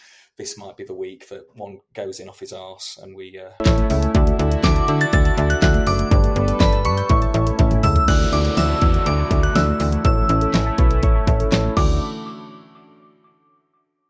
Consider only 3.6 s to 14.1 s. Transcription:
Already playing: A3 C#4 E4
3.65 A1 E4 A4 C#5 E5, kick, snare, clap, closed hi-hat
3.78 A3, closed hi-hat
3.90 C#2 E4 A4 C#5 E5, open hi-hat
4.02 A3, closed hi-hat
4.15 D2 D3 D4 E4 F#4 A4 D5 E5, kick, closed hi-hat
4.27 A3, closed hi-hat
4.39 D2 E4 F#4 A4 D5 E5, closed hi-hat
4.52 F#4, closed hi-hat
4.64 D2 F#4 A4 D5 E5 D6, kick, snare, clap, closed hi-hat
4.76 A5, closed hi-hat
4.88 D3 F#4 A4 D5 E5 E6, closed hi-hat
5.01 F#6 A6, closed hi-hat
5.13 D2 F#4 A4 D5 E5 E6 A6, kick, closed hi-hat
5.25 A5, closed hi-hat
5.37 D2 F#4 A4 D5 E5, closed hi-hat
5.50 F#4 F#6, closed hi-hat
5.62 D2 E4 F#4 A4 D5 E5 F#6, kick, snare, clap, closed hi-hat
5.74 A3, closed hi-hat
5.87 F#1 F#4 A4 D5 E5 D6, open hi-hat
5.99 A3, closed hi-hat
6.11 G1 D3 G3 G4 A4 B4 D5, kick, closed hi-hat
6.24 A3, closed hi-hat
6.36 G1 B3 G4 A4 B4 D5, closed hi-hat
6.48 G4, closed hi-hat
6.60 G1 G4 A4 B4 D5 B5, kick, snare, clap, closed hi-hat
6.72 A5, closed hi-hat
6.85 G2 G4 A4 B4 D5 B5 C#6, closed hi-hat
6.97 G6, closed hi-hat
7.09 A1 A3 C#4 E4 A4 C#5 E5 C#6, kick, closed hi-hat
7.22 A5, closed hi-hat
7.34 A1 E4 A4 C#5 E5, closed hi-hat
7.47 A4, closed hi-hat
7.59 A1 C#4 E4 A4 C#5 E5, kick, closed hi-hat, high tom
7.71 A3, closed hi-hat, mid tom
7.83 C#2 E4 A4 C#5 E5 E6, mid tom, open hi-hat
7.96 A3, closed hi-hat, floor tom
8.08 D2 D3 E3 A3 E4 F#4 D5 F#6, kick, closed hi-hat, crash, downlifter
8.20 A3
8.32 D2 D4 E4 F#4 D5 D6, closed hi-hat
8.45 F#4, closed hi-hat
8.57 D2 E4 F#4 D5 E5 E6, snare, closed hi-hat
8.69 A5
8.81 E2 E4 F#4 D5 D6, kick, closed hi-hat
8.94 closed hi-hat
9.06 D2 E4 F#4 D5 D6, closed hi-hat
9.19 A5
9.31 D2 E4 F#4 D5 E5, kick, closed hi-hat
9.43 F#4 F#6, closed hi-hat
9.55 D2 D4 E4 F#4 D5 E6, snare, closed hi-hat
9.68 A3
9.80 D2 E3 E4 F#4 D5, open hi-hat
9.92 A3, closed hi-hat
10.05 A1 E3 A3 C#4 E4 A4 C#5 E6, kick, closed hi-hat
10.17 A3
10.29 A1 C#4 E4 A4 C#5, closed hi-hat
10.41 A4, closed hi-hat
10.54 A1 E4 A4 C#5 E5, snare, clap, closed hi-hat
10.66 A5
10.78 B1 E4 A4 B4 C#6, kick, closed hi-hat
10.91 closed hi-hat
11.03 A1 E4 A4 C#5 C#6, kick, closed hi-hat
11.15 A5
11.27 A1 E4 A4 C#5 E5, kick, closed hi-hat
11.40 A4, closed hi-hat
11.52 A1 C#4 E4 A4 C#5, snare, clap, closed hi-hat
11.65 A3
11.77 D2 D3 E3 A3 D4 E4 F#4 D6, kick, crash

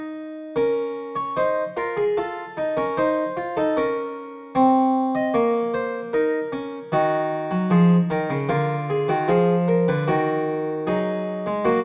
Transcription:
Already playing: D#4
0.56 C#4 A#4
1.16 C#5
1.37 D#4 C5
1.77 F4 A#4
1.97 G#4
2.17 F4 A4
2.57 D#4
2.77 C#4 A#4
2.97 D#4 C5
3.37 F4
3.57 D#4 A4
3.77 C#4 A#4
4.55 C4 C#5
5.15 D#5
5.34 A#3 C#5
5.74 C5
6.13 D#4 A#4
6.52 C#4
6.92 D#3 D#4 F#4
7.51 F#3
7.70 F3 G#4
8.10 D#3 A#4
8.30 C#3
8.49 D3 F4 A#4
8.90 G#4
9.09 D#3 F#4
9.28 F3 F4 G#4
9.68 A#4
9.88 D3 B4
10.08 D#3 F#4 A#4
10.87 F#3 D#4 G#4
11.46 G#3
11.65 F#3 A#3 F#4

